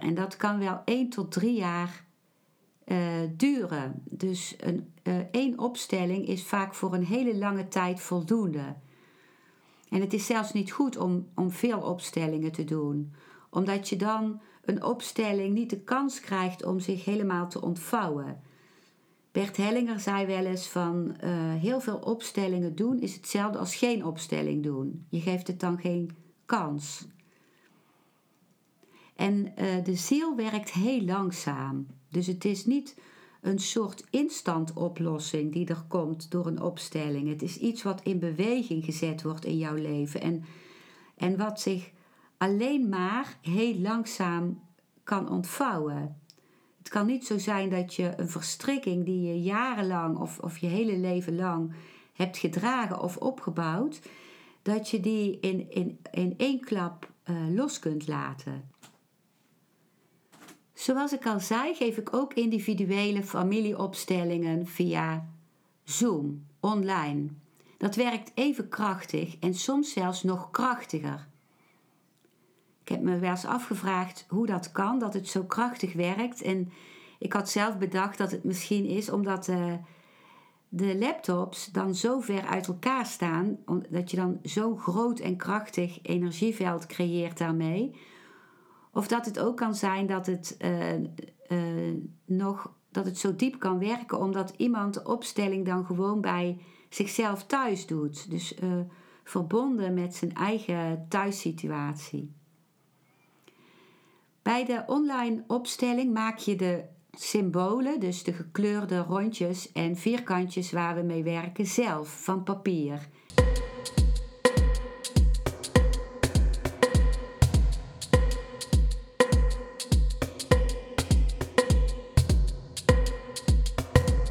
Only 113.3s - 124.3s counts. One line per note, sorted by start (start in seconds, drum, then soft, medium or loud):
113.38 kick loud
113.38 cross-stick medium
113.38 closed hi-hat medium
113.38 shaker medium
113.56 closed hi-hat soft
113.56 shaker soft
113.85 closed hi-hat soft
113.85 shaker medium
113.98 kick medium
113.98 closed hi-hat medium
113.98 shaker medium
114.16 shaker soft
114.45 cross-stick medium
114.45 closed hi-hat soft
114.45 shaker medium
114.57 kick medium
114.57 closed hi-hat medium
114.57 shaker medium
114.75 closed hi-hat soft
114.75 shaker soft
115.05 closed hi-hat soft
115.05 shaker medium
115.16 kick loud
115.16 closed hi-hat medium
115.16 shaker medium
115.34 shaker soft
115.46 cajon slap medium
115.64 closed hi-hat soft
115.64 shaker medium
115.76 kick loud
115.76 cross-stick medium
115.76 closed hi-hat medium
115.76 shaker medium
115.93 closed hi-hat soft
115.93 shaker soft
116.23 cajon slap medium
116.23 closed hi-hat soft
116.23 shaker medium
116.35 kick medium
116.35 closed hi-hat medium
116.35 shaker soft
116.54 shaker soft
116.65 cajon slap medium
116.83 cross-stick medium
116.83 closed hi-hat soft
116.83 shaker medium
116.95 kick loud
116.95 closed hi-hat medium
116.95 shaker medium
117.13 shaker soft
117.42 cajon bass medium
117.42 closed hi-hat soft
117.42 shaker medium
117.54 kick loud
117.54 cajon slap soft
117.54 closed hi-hat medium
117.54 shaker soft
117.72 shaker soft
118.02 closed hi-hat soft
118.02 shaker medium
118.13 kick loud
118.13 cross-stick medium
118.13 closed hi-hat medium
118.13 shaker medium
118.31 closed hi-hat soft
118.31 shaker soft
118.61 closed hi-hat soft
118.61 shaker medium
118.73 kick medium
118.73 closed hi-hat medium
118.73 shaker soft
118.91 shaker soft
119.20 cross-stick medium
119.20 closed hi-hat soft
119.20 shaker medium
119.32 kick medium
119.32 closed hi-hat medium
119.32 shaker medium
119.51 shaker soft
119.80 closed hi-hat soft
119.80 shaker medium
119.92 kick medium
119.92 closed hi-hat medium
119.92 shaker medium
120.10 shaker soft
120.22 cajon slap medium
120.40 closed hi-hat soft
120.40 shaker medium
120.51 kick loud
120.51 cross-stick medium
120.51 closed hi-hat medium
120.51 shaker medium
120.69 closed hi-hat soft
120.69 shaker soft
120.98 cajon slap medium
120.98 closed hi-hat soft
120.98 shaker medium
121.11 kick loud
121.11 closed hi-hat medium
121.11 shaker medium
121.29 shaker soft
121.41 cajon slap medium
121.58 cross-stick medium
121.58 closed hi-hat soft
121.58 shaker medium
121.70 kick medium
121.70 closed hi-hat medium
121.70 shaker medium
121.88 shaker soft
122.17 cajon bass medium
122.17 closed hi-hat soft
122.17 shaker medium
122.29 kick medium
122.29 cajon slap medium
122.29 closed hi-hat medium
122.29 shaker medium
122.48 shaker soft
122.77 closed hi-hat soft
122.77 shaker medium
122.89 kick loud
122.89 cross-stick medium
122.89 closed hi-hat medium
122.89 shaker medium
123.06 closed hi-hat soft
123.06 shaker soft
123.36 closed hi-hat soft
123.36 shaker medium
123.48 kick medium
123.48 closed hi-hat medium
123.48 shaker soft
123.66 closed hi-hat soft
123.66 shaker soft
123.78 cajon slap medium
123.96 cajon bass medium
123.96 cross-stick medium
123.96 closed hi-hat soft
123.96 shaker medium
124.08 kick medium
124.08 cajon slap soft
124.08 closed hi-hat medium
124.08 shaker medium
124.26 shaker soft